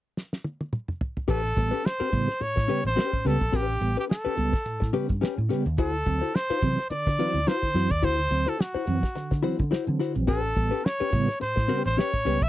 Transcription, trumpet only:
0, 0, Header, 1, 2, 480
1, 0, Start_track
1, 0, Tempo, 562324
1, 1098, Time_signature, 4, 2, 24, 8
1, 10656, End_track
2, 0, Start_track
2, 0, Title_t, "Trumpet"
2, 0, Program_c, 0, 56
2, 1104, Note_on_c, 0, 69, 92
2, 1584, Note_on_c, 0, 72, 90
2, 1597, Note_off_c, 0, 69, 0
2, 2066, Note_on_c, 0, 73, 97
2, 2079, Note_off_c, 0, 72, 0
2, 2435, Note_off_c, 0, 73, 0
2, 2448, Note_on_c, 0, 72, 92
2, 2791, Note_on_c, 0, 69, 91
2, 2804, Note_off_c, 0, 72, 0
2, 3034, Note_on_c, 0, 67, 90
2, 3047, Note_off_c, 0, 69, 0
2, 3400, Note_off_c, 0, 67, 0
2, 3408, Note_on_c, 0, 67, 75
2, 3452, Note_off_c, 0, 67, 0
2, 3507, Note_on_c, 0, 69, 77
2, 4187, Note_off_c, 0, 69, 0
2, 4941, Note_on_c, 0, 69, 93
2, 5422, Note_on_c, 0, 72, 97
2, 5435, Note_off_c, 0, 69, 0
2, 5886, Note_off_c, 0, 72, 0
2, 5891, Note_on_c, 0, 74, 94
2, 6381, Note_on_c, 0, 72, 108
2, 6394, Note_off_c, 0, 74, 0
2, 6752, Note_on_c, 0, 74, 100
2, 6764, Note_off_c, 0, 72, 0
2, 6863, Note_on_c, 0, 72, 101
2, 6876, Note_off_c, 0, 74, 0
2, 7244, Note_on_c, 0, 69, 86
2, 7257, Note_off_c, 0, 72, 0
2, 7350, Note_on_c, 0, 66, 70
2, 7363, Note_off_c, 0, 69, 0
2, 8064, Note_off_c, 0, 66, 0
2, 8779, Note_on_c, 0, 69, 90
2, 9261, Note_on_c, 0, 73, 79
2, 9274, Note_off_c, 0, 69, 0
2, 9740, Note_off_c, 0, 73, 0
2, 9744, Note_on_c, 0, 72, 84
2, 10090, Note_off_c, 0, 72, 0
2, 10120, Note_on_c, 0, 72, 92
2, 10230, Note_on_c, 0, 73, 100
2, 10243, Note_off_c, 0, 72, 0
2, 10607, Note_on_c, 0, 76, 94
2, 10620, Note_off_c, 0, 73, 0
2, 10656, Note_off_c, 0, 76, 0
2, 10656, End_track
0, 0, End_of_file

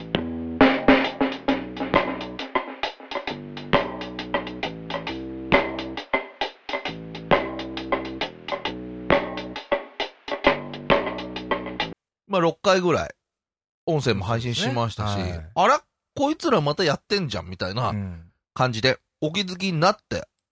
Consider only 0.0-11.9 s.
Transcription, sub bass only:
0, 0, Header, 1, 2, 480
1, 0, Start_track
1, 0, Tempo, 895522
1, 561, Time_signature, 4, 2, 24, 8
1, 6394, End_track
2, 0, Start_track
2, 0, Title_t, "Sub bass"
2, 0, Program_c, 0, 38
2, 0, Note_on_c, 0, 33, 82
2, 75, Note_off_c, 0, 33, 0
2, 80, Note_on_c, 0, 40, 92
2, 303, Note_off_c, 0, 40, 0
2, 323, Note_on_c, 0, 30, 98
2, 544, Note_off_c, 0, 30, 0
2, 563, Note_on_c, 0, 28, 106
2, 785, Note_off_c, 0, 28, 0
2, 803, Note_on_c, 0, 35, 90
2, 1261, Note_off_c, 0, 35, 0
2, 1766, Note_on_c, 0, 31, 96
2, 1986, Note_off_c, 0, 31, 0
2, 2003, Note_on_c, 0, 35, 97
2, 2461, Note_off_c, 0, 35, 0
2, 2486, Note_on_c, 0, 33, 115
2, 2707, Note_off_c, 0, 33, 0
2, 2725, Note_on_c, 0, 36, 102
2, 3183, Note_off_c, 0, 36, 0
2, 3684, Note_on_c, 0, 33, 91
2, 3906, Note_off_c, 0, 33, 0
2, 3922, Note_on_c, 0, 36, 93
2, 4381, Note_off_c, 0, 36, 0
2, 4405, Note_on_c, 0, 28, 107
2, 4626, Note_off_c, 0, 28, 0
2, 4644, Note_on_c, 0, 35, 99
2, 5102, Note_off_c, 0, 35, 0
2, 5605, Note_on_c, 0, 31, 96
2, 5826, Note_off_c, 0, 31, 0
2, 5843, Note_on_c, 0, 35, 94
2, 6301, Note_off_c, 0, 35, 0
2, 6327, Note_on_c, 0, 33, 110
2, 6394, Note_off_c, 0, 33, 0
2, 6394, End_track
0, 0, End_of_file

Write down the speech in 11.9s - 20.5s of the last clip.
まあ、6回ぐらい、音声も配信しましたし、あら、こいつらまたやってんじゃん、みたいなうん感じで、お気づきになって、